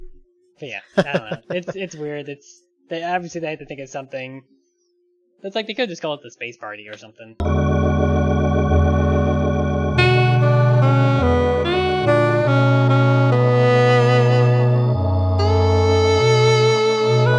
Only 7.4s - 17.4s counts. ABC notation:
X:1
M:12/8
L:1/16
Q:3/8=48
K:E
V:1 name="Tenor saxophone"
z12 F2 =D2 C2 B,2 F2 D2 | C2 C2 B,8 z2 A8- A B |]
V:2 name="Tonewheel organ"
[=D,G,F]24 | [A,CD]24 |]
V:3 name="Bass clarinet" clef=bass
E,,6 E,,6 B,,6 E,,2 z2 ^A,,2 | B,,6 B,,6 F,,6 B,,2 z2 B,,2 |]